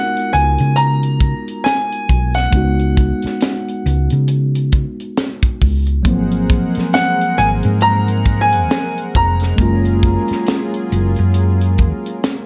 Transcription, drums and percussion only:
0.17 closed hi-hat soft
0.34 closed hi-hat medium
0.58 closed hi-hat soft
0.76 closed hi-hat medium
1.03 closed hi-hat medium
1.20 kick medium
1.20 closed hi-hat medium
1.48 closed hi-hat soft
1.66 snare loud
1.66 closed hi-hat medium
1.92 closed hi-hat soft
2.09 kick medium
2.09 closed hi-hat medium
2.34 snare soft
2.34 closed hi-hat soft
2.52 kick loud
2.52 closed hi-hat medium
2.79 closed hi-hat soft
2.97 kick medium
2.97 closed hi-hat medium
3.22 snare soft
3.22 closed hi-hat soft
3.41 snare loud
3.41 closed hi-hat medium
3.68 closed hi-hat soft
3.86 closed hi-hat medium
4.10 closed hi-hat soft
4.28 closed hi-hat medium
4.55 closed hi-hat medium
4.72 kick medium
4.72 closed hi-hat medium
5.00 closed hi-hat soft
5.17 snare loud
5.17 closed hi-hat medium
5.43 kick loud
5.43 closed hi-hat soft
5.61 kick medium
5.61 open hi-hat soft
5.87 closed hi-hat soft
6.05 kick loud
6.05 closed hi-hat medium
6.31 closed hi-hat soft
6.50 kick loud
6.50 closed hi-hat medium
6.75 snare soft
6.75 closed hi-hat soft
6.93 snare loud
6.93 closed hi-hat medium
7.21 closed hi-hat soft
7.38 closed hi-hat medium
7.63 closed hi-hat medium
7.81 closed hi-hat medium
8.08 closed hi-hat medium
8.25 kick medium
8.25 closed hi-hat medium
8.53 closed hi-hat medium
8.71 snare loud
8.71 closed hi-hat medium
8.98 closed hi-hat soft
9.15 kick medium
9.15 closed hi-hat medium
9.40 snare soft
9.40 closed hi-hat soft
9.58 kick loud
9.58 closed hi-hat medium
9.85 closed hi-hat soft
10.03 kick medium
10.03 closed hi-hat medium
10.28 snare soft
10.28 closed hi-hat soft
10.46 snare loud
10.46 closed hi-hat medium
10.74 closed hi-hat soft
10.92 closed hi-hat medium
11.16 closed hi-hat soft
11.34 closed hi-hat medium
11.61 closed hi-hat medium
11.78 kick medium
11.78 closed hi-hat medium
12.06 closed hi-hat soft
12.23 snare loud
12.23 closed hi-hat medium

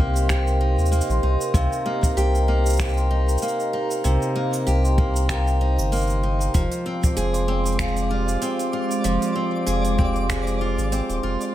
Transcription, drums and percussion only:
0.16 cabasa medium
0.29 finger snap medium
0.29 kick medium
0.29 cabasa medium
0.47 cabasa soft
0.79 cabasa soft
0.86 cabasa soft
0.92 cabasa medium
1.01 cabasa medium
1.10 cabasa soft
1.41 cabasa medium
1.54 kick loud
1.54 cabasa medium
1.72 cabasa soft
2.03 kick medium
2.03 cabasa medium
2.18 cabasa medium
2.35 cabasa soft
2.66 cabasa medium
2.70 cabasa medium
2.73 cabasa soft
2.77 finger snap medium
2.77 kick medium
2.77 cabasa soft
2.89 cabasa soft
2.93 cabasa soft
2.97 cabasa soft
3.29 cabasa medium
3.38 cabasa medium
3.42 cabasa medium
3.48 cabasa soft
3.60 cabasa soft
3.91 cabasa medium
4.04 cabasa medium
4.22 cabasa soft
4.53 cabasa medium
4.67 cabasa medium
4.85 cabasa soft
4.98 kick loud
5.16 cabasa medium
5.29 finger snap medium
5.29 kick medium
5.29 cabasa medium
5.47 cabasa soft
5.79 cabasa medium
5.92 cabasa medium
5.95 cabasa soft
5.98 cabasa soft
6.01 cabasa soft
6.03 cabasa soft
6.07 cabasa soft
6.10 cabasa soft
6.41 cabasa medium
6.54 kick loud
6.54 open hi-hat medium
6.54 cabasa medium
6.72 open hi-hat soft
6.72 cabasa soft
7.03 kick loud
7.03 cabasa medium
7.17 open hi-hat medium
7.17 cabasa medium
7.34 open hi-hat soft
7.34 cabasa soft
7.66 open hi-hat soft
7.66 cabasa medium
7.72 open hi-hat soft
7.79 finger snap medium
7.79 kick medium
7.79 open hi-hat medium
7.79 cabasa medium
7.88 open hi-hat soft
7.97 open hi-hat soft
7.97 cabasa soft
8.28 open hi-hat soft
8.28 cabasa medium
8.42 open hi-hat medium
8.42 cabasa medium
8.59 open hi-hat soft
8.59 cabasa soft
8.91 open hi-hat soft
8.91 cabasa medium
9.04 open hi-hat medium
9.04 cabasa medium
9.22 open hi-hat soft
9.22 cabasa soft
9.67 open hi-hat medium
9.67 cabasa medium
9.85 open hi-hat soft
9.85 cabasa soft
9.99 kick loud
10.16 open hi-hat soft
10.29 finger snap medium
10.29 kick medium
10.29 open hi-hat medium
10.29 cabasa medium
10.47 open hi-hat soft
10.47 cabasa soft
10.78 open hi-hat soft
10.78 cabasa medium
10.92 open hi-hat medium
10.92 cabasa medium
11.10 open hi-hat soft
11.10 cabasa soft
11.41 open hi-hat soft
11.41 cabasa medium

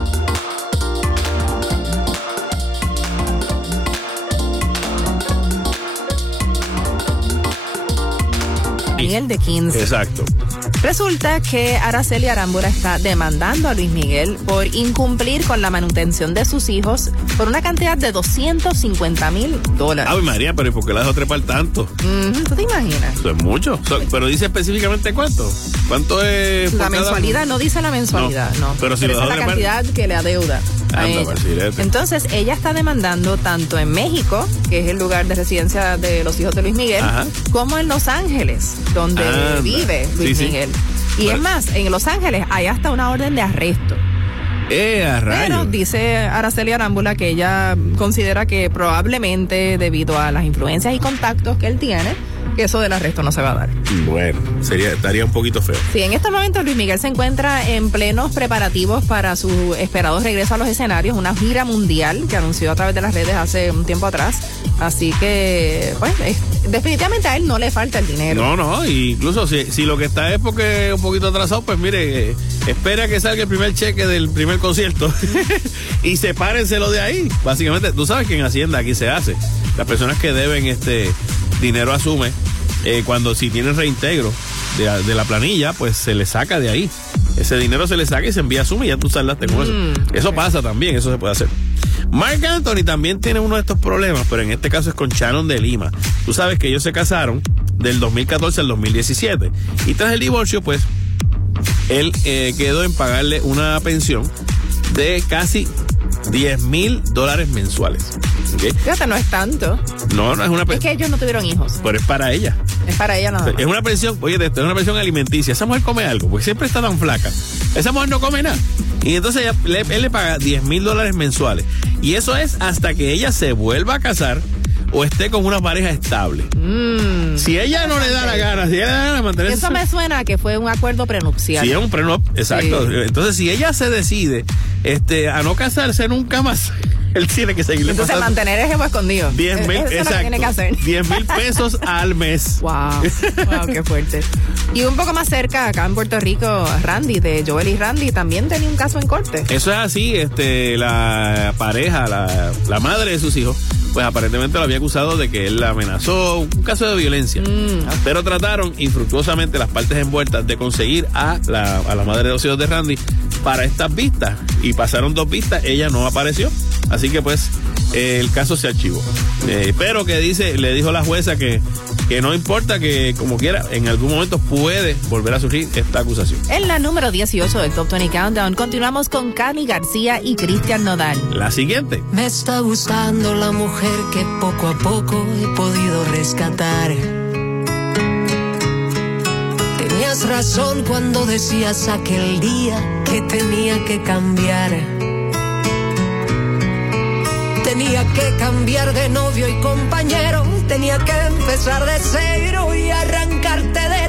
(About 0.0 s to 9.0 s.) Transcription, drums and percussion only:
0.06 tambourine soft
0.13 cross-stick medium
0.13 open hi-hat loud
0.28 tambourine medium
0.28 high woodblock medium
0.36 clap loud
0.36 tambourine medium
0.50 tambourine soft
0.58 open hi-hat medium
0.73 kick loud
0.73 closed hi-hat medium
0.73 tambourine medium
0.81 closed hi-hat medium
0.81 tambourine medium
0.95 tambourine soft
1.03 kick loud
1.03 open hi-hat loud
1.03 high woodblock medium
1.17 clap medium
1.17 closed hi-hat medium
1.17 tambourine medium
1.26 clap loud
1.40 kick medium
1.40 closed hi-hat medium
1.40 tambourine soft
1.48 open hi-hat medium
1.62 cross-stick medium
1.62 closed hi-hat soft
1.62 tambourine medium
1.70 kick loud
1.70 closed hi-hat medium
1.70 tambourine medium
1.85 tambourine soft
1.93 cross-stick medium
1.93 open hi-hat loud
2.07 tambourine medium
2.15 clap loud
2.29 tambourine soft
2.37 cross-stick medium
2.37 open hi-hat medium
2.52 kick loud
2.52 closed hi-hat medium
2.52 tambourine medium
2.60 closed hi-hat medium
2.60 tambourine medium
2.74 tambourine soft
2.82 kick loud
2.82 open hi-hat loud
2.82 high woodblock medium
2.97 closed hi-hat medium
2.97 tambourine medium
3.05 clap loud
3.05 tambourine medium
3.19 kick medium
3.19 closed hi-hat medium
3.19 tambourine soft
3.19 high woodblock medium
3.27 open hi-hat medium
3.41 cross-stick medium
3.41 closed hi-hat soft
3.41 tambourine medium
3.49 kick loud
3.49 closed hi-hat medium
3.49 tambourine medium
3.64 tambourine soft
3.72 cross-stick medium
3.72 open hi-hat loud
3.86 tambourine medium
3.86 high woodblock medium
3.94 clap loud
4.09 tambourine soft
4.17 open hi-hat medium
4.31 kick loud
4.31 closed hi-hat medium
4.31 tambourine medium
4.39 closed hi-hat medium
4.39 tambourine medium
4.53 tambourine soft
4.61 kick loud
4.61 open hi-hat loud
4.61 high woodblock medium
4.76 clap medium
4.76 closed hi-hat medium
4.76 tambourine medium
4.84 clap loud
4.84 tambourine medium
4.98 closed hi-hat medium
4.98 tambourine soft
5.06 open hi-hat medium
5.21 cross-stick medium
5.21 closed hi-hat soft
5.21 tambourine medium
5.29 kick loud
5.29 closed hi-hat medium
5.29 tambourine medium
5.43 tambourine soft
5.51 cross-stick medium
5.51 open hi-hat loud
5.65 tambourine medium
5.73 clap loud
5.88 tambourine soft
5.96 open hi-hat loud
6.10 kick loud
6.10 closed hi-hat medium
6.10 tambourine medium
6.18 closed hi-hat medium
6.18 tambourine medium
6.32 tambourine soft
6.40 kick loud
6.40 open hi-hat loud
6.40 high woodblock medium
6.55 closed hi-hat medium
6.55 tambourine medium
6.63 clap loud
6.63 tambourine medium
6.77 kick medium
6.77 closed hi-hat medium
6.77 tambourine soft
6.77 high woodblock medium
6.85 open hi-hat loud
6.99 cross-stick medium
6.99 closed hi-hat soft
6.99 tambourine medium
7.07 kick loud
7.07 closed hi-hat medium
7.07 tambourine medium
7.22 tambourine soft
7.30 cross-stick medium
7.30 open hi-hat loud
7.44 tambourine medium
7.44 high woodblock medium
7.52 clap loud
7.67 tambourine soft
7.75 cross-stick medium
7.75 open hi-hat loud
7.89 kick loud
7.89 closed hi-hat medium
7.89 tambourine medium
7.97 closed hi-hat medium
7.97 tambourine medium
8.11 tambourine soft
8.19 kick loud
8.19 open hi-hat loud
8.19 high woodblock medium
8.34 clap medium
8.34 closed hi-hat medium
8.34 tambourine medium
8.42 clap loud
8.42 tambourine medium
8.56 kick medium
8.56 closed hi-hat medium
8.56 tambourine soft
8.64 open hi-hat loud
8.79 cross-stick medium
8.79 closed hi-hat soft
8.79 tambourine medium
8.87 kick loud
8.87 closed hi-hat medium
8.87 tambourine medium

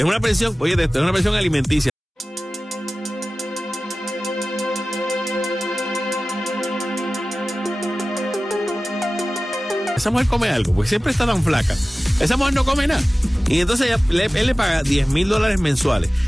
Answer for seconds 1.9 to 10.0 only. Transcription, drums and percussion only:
2.20 closed hi-hat medium
2.37 closed hi-hat medium
2.54 closed hi-hat medium
2.71 closed hi-hat medium
2.88 closed hi-hat medium
3.05 closed hi-hat medium
3.22 closed hi-hat medium
3.39 closed hi-hat loud
3.56 closed hi-hat medium
3.73 closed hi-hat medium
3.90 closed hi-hat medium
4.08 closed hi-hat medium
4.25 closed hi-hat medium
4.42 closed hi-hat loud
4.59 closed hi-hat medium
4.76 closed hi-hat medium
4.93 closed hi-hat medium
5.10 closed hi-hat medium
5.27 closed hi-hat medium
5.44 closed hi-hat medium
5.61 closed hi-hat medium
5.78 closed hi-hat medium
5.95 closed hi-hat medium
6.12 closed hi-hat medium
6.29 closed hi-hat medium
6.46 closed hi-hat medium
6.63 closed hi-hat medium
6.80 closed hi-hat medium
6.97 closed hi-hat medium
7.14 closed hi-hat medium
7.31 closed hi-hat medium
7.48 closed hi-hat medium
7.66 closed hi-hat medium
7.83 closed hi-hat medium
8.00 closed hi-hat medium
8.17 closed hi-hat medium
8.34 closed hi-hat medium
8.51 closed hi-hat medium
8.68 closed hi-hat medium
8.85 closed hi-hat medium
9.02 closed hi-hat medium
9.19 closed hi-hat medium
9.36 closed hi-hat medium
9.53 closed hi-hat medium
9.70 closed hi-hat medium
9.87 closed hi-hat medium

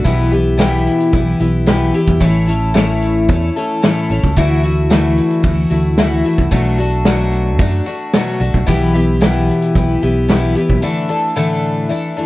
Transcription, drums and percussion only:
0.05 kick medium
0.05 closed hi-hat soft
0.33 closed hi-hat soft
0.60 snare medium
0.60 closed hi-hat soft
0.87 closed hi-hat medium
1.00 closed hi-hat soft
1.13 kick medium
1.13 closed hi-hat medium
1.40 closed hi-hat medium
1.67 snare medium
1.67 closed hi-hat soft
1.94 closed hi-hat medium
2.08 kick medium
2.21 kick medium
2.21 closed hi-hat medium
2.48 closed hi-hat medium
2.75 snare medium
2.75 closed hi-hat medium
3.02 closed hi-hat medium
3.29 kick medium
3.29 closed hi-hat medium
3.56 closed hi-hat medium
3.83 snare medium
3.83 closed hi-hat medium
4.11 closed hi-hat medium
4.24 kick medium
4.37 kick medium
4.37 closed hi-hat soft
4.64 closed hi-hat medium
4.91 snare medium
4.91 closed hi-hat soft
5.17 closed hi-hat medium
5.30 closed hi-hat medium
5.43 kick medium
5.43 closed hi-hat soft
5.70 closed hi-hat medium
5.98 snare medium
5.98 closed hi-hat soft
6.25 closed hi-hat medium
6.38 kick medium
6.51 kick medium
6.51 closed hi-hat soft
6.78 closed hi-hat medium
7.05 snare loud
7.05 closed hi-hat medium
7.32 closed hi-hat medium
7.59 kick medium
7.59 closed hi-hat medium
7.86 closed hi-hat medium
8.13 snare medium
8.13 closed hi-hat medium
8.41 closed hi-hat medium
8.54 kick medium
8.68 kick medium
8.68 closed hi-hat soft
8.96 closed hi-hat medium
9.22 snare medium
9.22 closed hi-hat soft
9.49 closed hi-hat medium
9.62 closed hi-hat soft
9.75 kick medium
9.75 closed hi-hat soft
10.02 closed hi-hat medium
10.29 snare medium
10.29 closed hi-hat soft
10.56 closed hi-hat medium
10.70 kick medium

